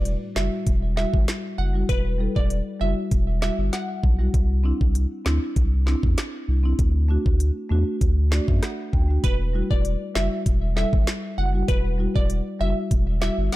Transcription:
Already playing: E1
0.05 closed hi-hat
0.35 F#1 G3 E4 F#4 E5, snare
0.67 E1, kick, closed hi-hat
0.96 G3 E4 F#4 E5, snare
1.14 G1, kick
1.28 snare, closed hi-hat
1.57 F#1 E4 F#4 F#5
1.74 G3 E4 F#4
1.89 E1 B4, kick, closed hi-hat
2.19 G3 E4 A4
2.36 E1 D5, kick
2.50 closed hi-hat
2.80 F#1 G3 E4 F#4 E5
3.11 E1, kick, closed hi-hat
3.41 G3 E4 F#4 E5, snare
3.58 G1
3.73 F#5, snare, closed hi-hat
4.02 B1 E4 F#4, kick
4.18 G3 E4 F#4
4.34 C2, kick, closed hi-hat
4.64 C4 D4 E4
4.81 C2, kick
4.95 closed hi-hat
5.25 D2 C4 D4 E4, snare
5.56 C2, kick, closed hi-hat
5.86 C4 D4 E4, snare
6.03 E2, kick
6.18 snare, closed hi-hat
6.47 C2 D4 E4
6.63 C4 D4 E4
6.79 D2, kick, closed hi-hat
7.09 A3 D4 F#4
7.26 D2, kick
7.40 closed hi-hat
7.70 E2 A3 D4 F#4
8.01 D2, kick, closed hi-hat
8.31 A3 D4 F#4 D5, snare
8.48 F#2 E5, kick
8.62 F#5, cross-stick, snare, closed hi-hat
8.92 D2 D4 F#4 G5, kick
9.08 A3 D4 F#4
9.24 E1 B4, kick, closed hi-hat
9.53 G3 E4 F#4
9.71 E1 D5, kick
9.85 closed hi-hat
10.15 F#1 G3 E4 F#4 E5, snare
10.46 E1, kick, closed hi-hat
10.76 G3 E4 A4 E5, snare
10.93 G1, kick
11.07 snare, closed hi-hat
11.37 F#1 E4 F#4 F#5
11.53 G3 E4 F#4
11.68 E1 B4, kick, closed hi-hat
11.98 G3 E4 F#4
12.15 E1 D5, kick
12.30 closed hi-hat
12.59 F#1 G3 E4 F#4 E5
12.91 E1, kick, closed hi-hat
13.21 G3 E4 F#4 E5, snare
13.38 G1

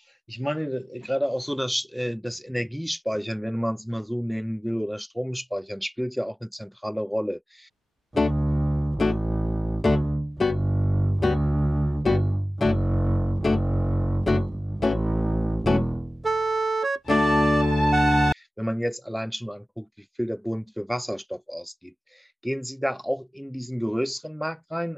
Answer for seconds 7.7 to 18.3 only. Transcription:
8.16 D2 D3 A3 D4 F#4
9.00 A1 D3 A3 D4 F#4
9.84 D2 D3 A3 D4 F#4
10.39 G1 G3 B3 F#4
11.22 D2 G3 B3 F#4
12.05 G1 G3 B3 F#4
12.60 F#1 D3 A3 D4 F#4
13.43 F#1 D3 A3 D4 F#4
14.26 F#1 D3 A3 D4 F#4
14.53 G1
14.82 A1 E3 A3 C#4 F#4
15.66 E1 E3 A3 C#4 F#4
16.25 A4
16.83 C#5
17.08 D2 D3 A3 D4 F#4 D5 A5
17.92 F#5

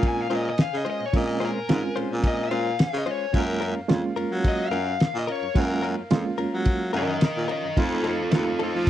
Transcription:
Already playing: A#2 G#3 C4 C#4 F4 A#4 C5 G#5
0.03 kick, ride
0.08 G#5
0.22 F5
0.30 A#2 G#3 C#4 F4 C5, ride
0.36 D#5
0.50 D#5
0.58 F5, snare, ride
0.73 C#3
0.77 D#5
0.85 G#3 C#4 F4 C5, ride
0.91 D#5
1.01 A#2
1.06 C#5
1.13 A#2 G#3 C4 C#4 F4, kick, ride
1.18 D#5
1.40 G#3 C#4 F4 C5, ride
1.45 A#4
1.56 A#2
1.68 G#2 G#3 C4 C#4 F4, snare, ride
1.96 A#2 G#3 C#4 F4 C5, ride
2.11 A#2
2.24 D#5, kick, ride
2.44 F5
2.51 A#2 G#3 C#4 F4 C5, ride
2.79 snare, ride
2.94 C#3
2.98 D#5
3.06 G#3 C#4 F4 C5, ride
3.11 C#5
3.33 F#2 G#3 A#3 C#4 F4 A#4 F5, kick, ride
3.39 A#4
3.61 C#4 F4 A#4, ride
3.77 F#2
3.88 F2 G#3 A#3 C#4 F4, snare, ride
4.16 F#2 C#4 F4 A#4, ride
4.31 F#3
4.44 D#5, kick, ride
4.63 F5
4.70 F#2 C#4 F4 A#4, ride
5.00 snare, ride
5.15 A#2
5.19 D#5
5.27 C#4 F4 A#4, ride
5.31 C#5
5.42 F#2
5.54 F#2 G#3 A#3 C#4 F4 F5, kick, ride
5.60 A#4
5.82 C#4 F4 A#4, ride
5.98 F#2
6.10 F2 G#3 A#3 C#4 F4, snare, ride
6.38 F#2 C#4 F4 A#4, ride
6.54 F#3
6.65 kick, ride
6.93 F#2 C#4 F4 A#4, ride
6.98 D#5
7.21 A#4, snare, ride
7.25 D#5
7.37 A#2
7.48 C#4 F4 A#4, ride
7.52 D#5
7.65 F#2
7.76 F2 A3 C4 D#4 F4 A4 D#5 F5, kick, ride
8.04 C4 D#4 F4 A4, ride
8.20 F2
8.31 D#2 A3 C4 D#4 F4, snare, ride
8.36 A4
8.59 F2 C4 D#4 A4, ride
8.64 F4
8.75 F3

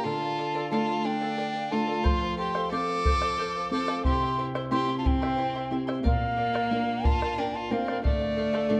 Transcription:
0.04 D3 F4 A4 D5 F5 A5
0.21 D5 F5
0.37 A4 D5 F5
0.54 A4 D5 F5
0.71 A3 D4 F4 A4 D5 F5 A5
0.87 D5 F5
1.04 D4 A4 D5 F5 G5
1.21 A4 D5 F5
1.37 A4 D5 F5
1.54 D5 F5
1.71 A3 D4 F4 A4 D5 F5 A5
1.87 A4 D5 F5
2.03 F3 F4 A4 C5 F5 C6, bombo low
2.20 C5 F5
2.37 G4 A4 C5 F5 C6
2.54 A4 C5 F5, bombo rim
2.71 C4 F4 A4 C5 F5 D6, bombo rim
2.88 C5 F5
3.05 A4 C5 F5, bombo low
3.21 A4 C5 F5, bombo rim
3.38 A4 C5 F5
3.56 C5 F5
3.71 C4 F4 A4 C5 F5 D6
3.88 A4 C5 F5, bombo rim
4.05 C3 E4 G4 C5 E5 C6, bombo low
4.21 E4 E5 C6
4.38 E4 C5 E5 C6
4.55 E4 G4 C5 E5 C6, bombo rim
4.71 C4 E4 G4 C5 E5 C6, bombo rim
4.89 E4 E5 C6
4.99 F4 A5
5.04 C4 E4 C5 E5 G5 C6, bombo low
5.22 E4 G4 C5 E5 C6, bombo rim
5.37 E4 C5 E5 C6
5.55 E4 E5 C6
5.71 C4 E4 G4 C5 E5 C6
5.87 E4 G4 C5 E5 C6, bombo rim
6.03 A#2 A#3 A#4 D5 F5, bombo low
6.20 D5 F5
6.36 A#4 D5 F5
6.53 A#4 D5 F5, bombo rim
6.70 A#3 D4 F4 A#4 D5 F5, bombo rim
6.87 D5 F5
7.03 F4 A#4 D5 F5 A5, bombo low
7.21 A#4 D5 F5, bombo rim
7.37 D4 A#4 D5 F5 G5
7.54 F4 D5 F5 A5
7.70 A#3 C4 D4 F4 A#4 D5 F5
7.87 A#4 D5 F5, bombo rim
8.03 D3 A3 A4 D5 F5, bombo low
8.19 D5 F5, bombo rim
8.37 A4 D5 F5, bombo rim
8.53 A4 D5 F5, bombo rim
8.69 A3 D4 F4 A4 D5 F5

